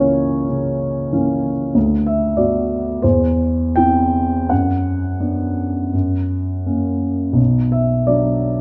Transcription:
grand piano
Already playing: C#2 E3 A#3 C#4 A#4 C#5
0.49 C#3
1.12 E3 A#3 C#4
1.75 D2
2.06 E5
2.37 B3 F#4 D5
3.02 E2 C5
3.76 C4 E4 G5
4.49 F#2 F#5
5.20 B3 D4
5.93 F#2
6.66 A#3 C#4
7.33 B1
7.72 E5
8.07 F#3 B3 D4 D5

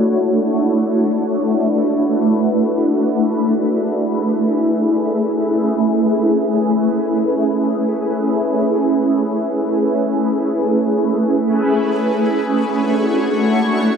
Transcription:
ambient pad
Already playing: A3 D4 E4 F#4 C#5
0.77 B4
2.63 G#4
4.48 C#4 B4
11.92 A3 D4 E4 F#4 C#5

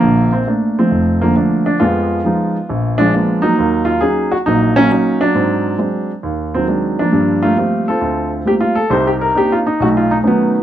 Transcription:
grand piano
Already playing: D3 F3 A#3
0.03 A#1
0.32 C4
0.47 A3 A#3 D4
0.79 F3 A3 C4
0.91 F1
1.21 D3 F3 A#3
1.36 A3 A#3 D4
1.66 D4
1.80 F2 F3 G#3 B3 F4
2.25 F3 G#3 D#4
2.69 A#1
2.98 F3 G#3 D4
3.14 G#3 A#3 B3 D4
3.42 F#3 A#3 D#4
3.59 D#2
3.85 F4
4.01 F#3 C#4 D#4 G#4
4.32 F#4
4.46 A#1 F#3 A#3 D#4
4.76 F#3 A#3 C#4
4.91 F#3 C#4 D#4
5.21 F#3 D4
5.35 G#2 C4
5.78 F#3 G#3 C4 D4
6.23 D#2
6.55 D#3 F#3 C4
6.68 F#3 G#3 C4 D4
6.99 F3 A#3 D4
7.12 G2 G3
7.43 A3 A#3 F4
7.57 G3 A3 A#3 C4 F4
7.88 C4 F4 A4
8.01 D2
8.45 G3 A3 A#3 C4 F4 G4
8.61 F4
8.75 A4
8.90 C2 C3 D#4 G4 C5
9.07 G4
9.21 A#4
9.35 A#3 C4 D4 D#4 G4
9.52 F4
9.67 D#4
9.80 B1 A3 D#4 F#4
9.97 F4
10.11 D#4
10.23 F#3 A3 B3 C#4 D#4
10.27 D#3 B3

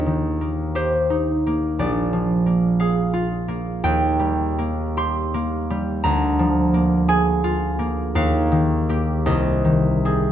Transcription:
harp
Already playing: D#2 A#3 D#5
0.06 D#3
0.41 A#3
0.75 G4 C5
1.10 D#4
1.47 A#3
1.79 A#1 D5
2.13 F3
2.46 A#3
2.80 G#4 F5
3.14 F4
3.48 A#3
3.84 D#2 G5
4.19 G3
4.59 A#3
4.97 G4 C6
5.34 A#3
5.70 G3
6.04 D2 A#5
6.39 F3
6.74 A#3
7.08 G#4 G#5
7.44 F4
7.79 A#3
8.15 D#2 F5
8.52 D#3
8.89 A#3 G4
9.26 C2 D#5
9.65 D#3
10.05 C4 G#4

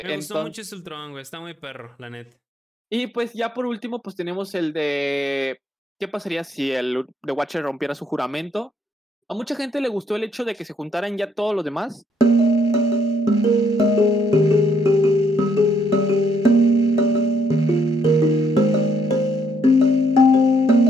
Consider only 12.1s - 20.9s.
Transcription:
kalimba
12.21 A#3 D5
12.39 D#5
12.74 D5
12.92 D5
13.27 G#3
13.44 A#4
13.80 G#3 D#5
13.98 G#4
14.33 D#3 G4
14.51 G#4
14.86 G4
15.04 G4
15.39 G3
15.57 G#4
15.92 G3 D5
16.09 G4
16.45 A#3 D5
16.98 D5
17.15 D5
17.50 D#3
17.69 F4
18.04 D#3 A#4
18.22 D#4
18.57 G#3 C5
18.74 D5
19.11 C5
19.64 C4
19.81 D5
20.16 C4 G5
20.34 C5
20.69 A#3 D5
20.87 D#5

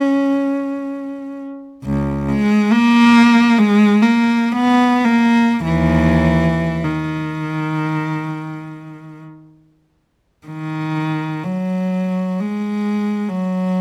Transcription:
cello
Already playing: C#4
1.84 C#2
2.29 G#3
2.72 A#3
3.58 G#3
4.02 A#3
4.52 B3
5.04 A#3
5.63 D#2 E3
6.84 D#3
10.47 D#3
11.44 F#3
12.40 G#3
13.29 F#3

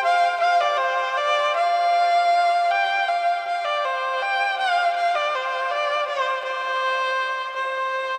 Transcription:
erhu
0.04 F5
0.40 F5
0.60 D5
0.78 C5
1.17 D5
1.56 F5
2.71 G5
3.08 F5
3.47 F5
3.65 D5
3.85 C5
4.22 G5
4.58 F5
4.96 F5
5.15 D5
5.35 C5
5.71 D5
6.07 C5
6.44 C5
7.56 C5

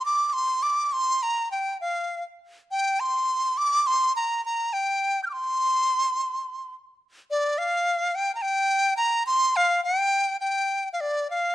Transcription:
dizi
0.05 D6
0.30 C6 D6
0.63 D6
0.93 C6
1.23 A#5
1.52 G5
1.81 F5
2.71 G5
3.00 C6
3.58 D6
3.87 C6
4.16 A#5
4.45 A#5
4.73 G5
5.23 F6 G6
5.30 C6 D6
7.31 D5
7.58 F5
8.15 G5
8.35 A#5
8.42 G5
8.97 A#5
9.26 C6
9.56 F5
9.84 G5
10.41 G5
10.93 F5
11.01 D5
11.30 F5

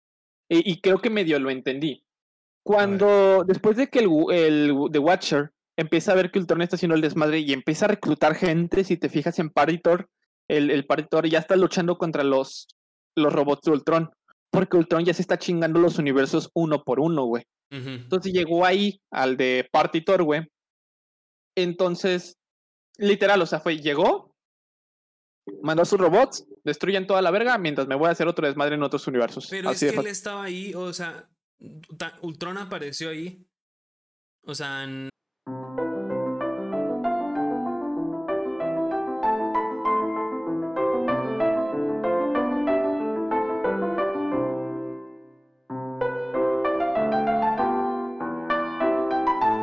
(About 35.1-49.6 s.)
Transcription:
grand piano
35.47 C3
35.63 C4
35.78 E4 B4
35.95 G3
36.10 C3 C5
36.26 C4
36.41 E4 D5
36.57 G3
36.72 D3 E5
36.89 B3
37.04 F4 F5
37.21 D4
37.35 D3 G5
37.51 B3
37.66 F4
37.81 D4
37.97 E3
38.12 E4
38.28 G4 D5
38.45 C4
38.60 E3 E5
38.76 E4
38.91 G4 G5
39.07 C4
39.23 A3 A5
39.39 E4
39.55 A4 B5
39.71 C4
39.85 A3 C6
40.02 E4
40.16 A4
40.31 C4
40.47 E3
40.62 E4
40.76 G4 C5
40.93 B3
41.08 C3 D5
41.25 A3
41.40 E4 E5
41.56 C4
41.72 D3
41.88 A3
42.04 F4 C5
42.20 D4
42.35 B3 D5
42.51 D4
42.67 G4 E5
42.84 D4
43.00 A3
43.16 E4
43.31 C4 A4
43.49 E4
43.64 G3 B4
43.82 F4
43.98 G4 D5
44.15 D4
44.31 C3 E4 G4 C5
45.70 C3
46.01 B4
46.34 C4 E4 G4 C5
46.65 D5
46.80 F5
46.95 D2 E5
47.12 G5
47.27 F5
47.42 A5
47.58 B3 F4 G4 G5
48.20 E2
48.50 D5
48.80 C4 E4 G4 E5
49.11 G5
49.27 B5
49.41 A2 A5

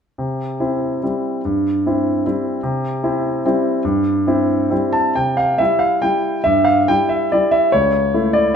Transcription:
grand piano
0.18 C3
0.60 C4 E4
1.03 G3 C4 E4
1.45 G2
1.86 C4 E4
2.26 G3 C4 E4
2.63 C3
3.03 C4 E4
3.45 G3 C4 E4
3.85 G2
4.27 C4 E4
4.71 G3 C4 E4
4.93 A5
5.15 C3 G5
5.37 F5
5.58 G3 E4 E5
5.79 F5
6.02 G3 E4 G5
6.44 G2 E5
6.65 F5
6.88 G3 E4 G5
7.09 E5
7.32 G3 E4 D5
7.51 E5
7.72 C#2 C#5
8.14 A3 E4
8.33 D5

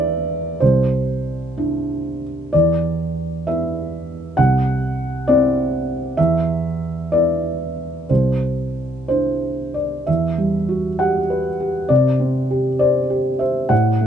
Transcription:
felt piano
Already playing: E2 B3 E4 D5 E5
0.60 C2 C5
1.57 D4 E4
2.53 E2 D5
3.47 B3 E4 E5
4.37 C2 F#5
5.28 C4 E4 D5
6.17 E2 E5
7.12 B3 E4 D5
8.09 C2 C5
9.08 D4 E4 C5
9.74 D5
10.07 E2 E5
10.38 G3
10.69 F#4
10.99 G4 F#5
11.30 B4
11.60 G4
11.89 C3 D5
12.20 C4
12.51 G4
12.79 C5 D5
13.10 G4
13.39 C5 E5
13.69 A2 F#5
14.01 A3

